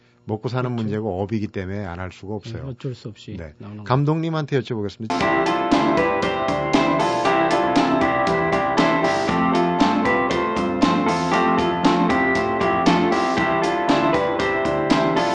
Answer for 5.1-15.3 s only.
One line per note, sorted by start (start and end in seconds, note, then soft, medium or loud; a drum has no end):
5.10 5.21 C4 soft
5.10 5.20 F4 medium
5.10 5.21 F4 soft
5.10 5.21 A4 medium
5.10 5.21 C5 medium
5.20 5.64 C2 medium
5.20 5.46 C3 medium
5.20 5.46 E3 medium
5.20 5.47 G3 medium
5.20 5.47 D4 medium
5.20 5.45 E4 medium
5.20 5.46 E4 medium
5.20 5.46 G4 loud
5.20 5.45 C5 medium
5.20 kick loud
5.20 closed hi-hat medium
5.46 5.71 G3 soft
5.46 5.71 D4 soft
5.46 5.72 E4 medium
5.46 5.94 F4 medium
5.46 5.94 A4 medium
5.46 5.72 C5 medium
5.46 closed hi-hat medium
5.71 5.93 D2 medium
5.71 5.97 C3 medium
5.71 5.98 E3 medium
5.71 5.98 G3 medium
5.71 5.98 D4 loud
5.71 5.98 E4 medium
5.71 5.97 C5 medium
5.71 snare loud
5.71 closed hi-hat medium
5.97 6.41 G1 medium
5.97 6.22 G3 soft
5.97 6.23 D4 soft
5.97 6.24 E4 medium
5.97 6.22 G4 medium
5.97 6.23 B4 medium
5.97 6.23 C5 medium
5.97 kick medium
5.97 closed hi-hat medium
6.22 6.48 G3 medium
6.22 6.49 D4 medium
6.22 6.48 E4 medium
6.22 6.96 G4 medium
6.22 6.95 C5 medium
6.22 6.47 C5 medium
6.22 kick medium
6.22 closed hi-hat medium
6.48 7.01 D2 medium
6.48 6.73 G3 soft
6.48 6.74 D4 medium
6.48 6.74 E4 soft
6.48 6.74 C5 medium
6.48 kick medium
6.48 closed hi-hat medium
6.73 6.99 C3 medium
6.73 7.00 E3 medium
6.73 7.00 G3 medium
6.73 7.00 D4 medium
6.73 7.00 E4 medium
6.73 6.98 C5 loud
6.73 snare loud
6.73 closed hi-hat medium
6.99 7.21 B1 medium
6.99 7.25 G3 soft
6.99 7.25 D4 soft
6.99 7.25 E4 medium
6.99 7.24 F4 medium
6.99 7.25 A4 medium
6.99 7.25 C5 medium
6.99 open hi-hat medium
7.25 7.57 C2 medium
7.25 7.51 C3 medium
7.25 7.51 E3 medium
7.25 7.51 G3 medium
7.25 7.51 D4 medium
7.25 7.50 E4 medium
7.25 7.51 E4 medium
7.25 7.50 G4 loud
7.25 7.50 C5 medium
7.25 closed hi-hat medium
7.51 7.74 G3 soft
7.51 7.74 D4 soft
7.51 7.75 E4 medium
7.51 7.99 F4 medium
7.51 7.98 A4 medium
7.51 7.75 C5 medium
7.51 closed hi-hat medium
7.63 7.74 C2 medium
7.75 8.01 C3 medium
7.75 7.98 C3 medium
7.75 8.01 E3 medium
7.75 8.01 G3 medium
7.75 8.01 D4 medium
7.75 8.01 E4 medium
7.75 8.01 C5 medium
7.75 snare loud
7.75 closed hi-hat medium
8.01 8.23 C2 medium
8.01 8.25 G3 soft
8.01 8.26 D4 soft
8.01 8.50 E4 medium
8.01 8.27 E4 medium
8.01 8.49 G4 medium
8.01 8.27 C5 medium
8.01 kick medium
8.01 closed hi-hat medium
8.26 8.49 E2 medium
8.26 8.52 G3 medium
8.26 8.52 D4 medium
8.26 8.51 E4 medium
8.26 8.51 C5 medium
8.26 kick medium
8.26 closed hi-hat medium
8.52 8.96 C2 medium
8.52 8.76 G3 soft
8.52 8.77 D4 soft
8.52 8.77 E4 medium
8.52 8.78 G4 medium
8.52 8.77 C5 medium
8.52 kick medium
8.52 closed hi-hat medium
8.77 9.03 C3 medium
8.77 9.03 E3 medium
8.77 9.03 G3 medium
8.77 9.02 D4 medium
8.77 9.01 E4 medium
8.77 9.03 E4 medium
8.77 9.03 A4 medium
8.77 9.01 C5 medium
8.77 snare loud
8.77 closed hi-hat medium
9.02 9.25 G1 medium
9.02 9.27 G3 soft
9.02 9.28 D4 soft
9.02 9.28 E4 soft
9.02 9.29 E4 medium
9.02 9.26 G4 medium
9.02 9.28 C5 medium
9.02 open hi-hat medium
9.28 9.72 F2 loud
9.28 9.54 F3 medium
9.28 9.54 A3 medium
9.28 9.54 C4 medium
9.28 9.53 C4 medium
9.28 9.52 F4 medium
9.28 9.54 G4 loud
9.28 9.51 C5 medium
9.28 kick loud
9.28 closed hi-hat medium
9.52 9.78 C4 soft
9.52 9.78 F4 soft
9.52 10.02 F4 soft
9.52 10.02 A4 medium
9.52 9.78 C5 medium
9.52 closed hi-hat medium
9.78 10.01 G2 medium
9.78 10.05 F3 medium
9.78 10.05 A3 medium
9.78 10.05 C4 medium
9.78 10.04 F4 medium
9.78 10.03 C5 medium
9.78 snare loud
9.78 closed hi-hat medium
10.04 10.49 C2 medium
10.04 10.29 C4 soft
10.04 10.30 F4 soft
10.04 10.30 G4 medium
10.04 10.29 B4 medium
10.04 10.30 C5 medium
10.04 kick medium
10.04 closed hi-hat soft
10.29 10.55 A3 medium
10.29 10.56 C4 medium
10.29 10.55 F4 medium
10.29 11.04 A4 medium
10.29 11.03 C5 medium
10.29 10.54 C5 medium
10.29 kick medium
10.29 closed hi-hat medium
10.55 11.00 G2 medium
10.55 10.81 C4 soft
10.55 10.81 F4 soft
10.55 10.81 C5 medium
10.55 kick medium
10.55 closed hi-hat medium
10.81 11.07 F3 medium
10.81 11.07 A3 medium
10.81 11.08 C4 medium
10.81 11.08 F4 medium
10.81 11.06 C5 loud
10.81 snare loud
10.81 closed hi-hat medium
11.06 11.29 E2 medium
11.06 11.33 C4 soft
11.06 11.31 F4 medium
11.06 11.33 F4 medium
11.06 11.33 A4 medium
11.06 11.33 C5 soft
11.06 open hi-hat medium
11.32 11.65 F2 medium
11.32 11.59 F3 medium
11.32 11.59 A3 medium
11.32 11.58 C4 medium
11.32 11.59 C4 medium
11.32 11.59 F4 medium
11.32 11.58 G4 loud
11.32 11.58 C5 medium
11.32 closed hi-hat medium
11.57 11.83 C4 soft
11.57 12.07 F4 medium
11.57 11.83 F4 medium
11.57 12.06 A4 medium
11.57 11.84 C5 medium
11.57 kick medium
11.57 closed hi-hat medium
11.70 11.82 F2 medium
11.83 12.05 F3 medium
11.83 12.09 F3 medium
11.83 12.10 A3 medium
11.83 12.10 C4 medium
11.83 12.09 F4 medium
11.83 12.08 C5 medium
11.83 snare loud
11.83 closed hi-hat medium
12.09 12.32 F2 medium
12.09 12.34 C4 soft
12.09 12.58 E4 medium
12.09 12.35 F4 soft
12.09 12.58 G4 medium
12.09 12.35 C5 medium
12.09 kick medium
12.09 closed hi-hat medium
12.35 12.57 A2 medium
12.35 12.61 A3 medium
12.35 12.60 C4 medium
12.35 12.60 F4 medium
12.35 12.58 C5 medium
12.35 kick medium
12.35 closed hi-hat medium
12.59 13.04 F2 medium
12.59 12.85 C4 soft
12.59 12.86 E4 medium
12.59 12.85 F4 medium
12.59 12.86 G4 medium
12.59 12.86 C5 medium
12.59 kick medium
12.59 closed hi-hat medium
12.85 13.12 F3 medium
12.85 13.12 A3 medium
12.85 13.12 C4 medium
12.85 13.11 F4 medium
12.85 13.12 F4 medium
12.85 13.12 A4 medium
12.85 13.11 C5 medium
12.85 snare loud
12.85 closed hi-hat medium
13.11 13.33 B1 medium
13.11 13.38 C4 soft
13.11 13.36 E4 medium
13.11 13.38 F4 soft
13.11 13.36 G4 medium
13.11 13.37 C5 medium
13.11 open hi-hat medium
13.37 13.81 C2 medium
13.37 13.63 C3 medium
13.37 13.63 E3 medium
13.37 13.63 G3 medium
13.37 13.63 D4 medium
13.37 13.61 E4 medium
13.37 13.63 E4 medium
13.37 13.62 G4 loud
13.37 13.62 C5 medium
13.37 kick loud
13.37 closed hi-hat medium
13.62 13.89 G3 soft
13.62 13.88 D4 soft
13.62 13.89 E4 soft
13.62 14.11 F4 medium
13.62 14.10 A4 medium
13.62 13.89 C5 medium
13.62 closed hi-hat medium
13.87 14.10 D2 medium
13.87 14.14 C3 medium
13.87 14.14 E3 medium
13.87 14.15 G3 medium
13.87 14.14 D4 medium
13.87 14.13 E4 medium
13.87 14.13 C5 medium
13.87 snare medium
13.87 closed hi-hat medium
14.13 14.58 G1 medium
14.13 14.38 G3 soft
14.13 14.38 D4 soft
14.13 14.39 E4 medium
14.13 14.38 G4 medium
14.13 14.39 B4 medium
14.13 14.40 C5 medium
14.13 kick medium
14.13 closed hi-hat medium
14.39 14.65 G3 medium
14.39 14.65 D4 medium
14.39 14.64 E4 medium
14.39 15.12 G4 medium
14.39 15.12 C5 medium
14.39 14.63 C5 medium
14.39 kick medium
14.39 closed hi-hat medium
14.64 15.09 D2 medium
14.64 14.89 G3 soft
14.64 14.89 D4 medium
14.64 14.90 E4 medium
14.64 14.90 C5 soft
14.64 kick medium
14.64 closed hi-hat medium
14.89 15.16 C3 medium
14.89 15.16 E3 medium
14.89 15.16 G3 medium
14.89 15.15 D4 loud
14.89 15.14 E4 medium
14.89 15.13 C5 loud
14.89 snare loud
14.89 closed hi-hat medium
15.15 15.34 B1 medium
15.15 15.34 G3 soft
15.15 15.34 D4 soft
15.15 15.34 E4 medium
15.15 15.34 F4 soft
15.15 15.34 A4 medium
15.15 15.34 C5 soft
15.15 open hi-hat medium